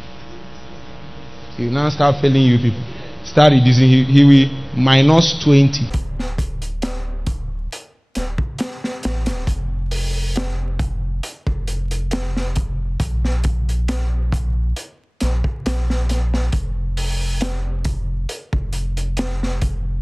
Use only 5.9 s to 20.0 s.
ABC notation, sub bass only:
X:1
M:4/4
L:1/16
Q:"Swing 16ths" 1/4=68
K:Dm
V:1 name="Sub bass" clef=bass
D,,,8 z2 D,,, z3 A,,, D,,, | F,,,8 z F,,,6- F,,, | B,,,8 z2 B,,, z B,,,4 | F,,,8 z F,,,6- F,,, |]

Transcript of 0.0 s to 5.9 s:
He will now start failing you people. Start reducing. He, he will minus 20